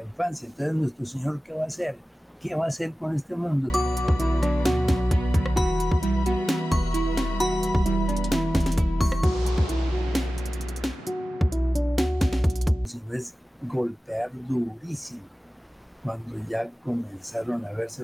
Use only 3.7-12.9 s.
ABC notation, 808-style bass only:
X:1
M:4/4
L:1/16
Q:1/4=131
K:Bm
V:1 name="808-style bass" clef=bass
C,,3/2 B,,,3/2 B,,,4- B,,, D,,2 B,,,2 B,,,2 B,,,2 | E,,,3 B,,,4 z3 E,,,6- | E,,,3 E,,,6- E,,, E,,,2 E,,,2 E,,,2 | B,,,3 B,,,12 z |
z3 B,,,4- B,,, D,,2 B,,,2 B,,,2 B,,,2 |]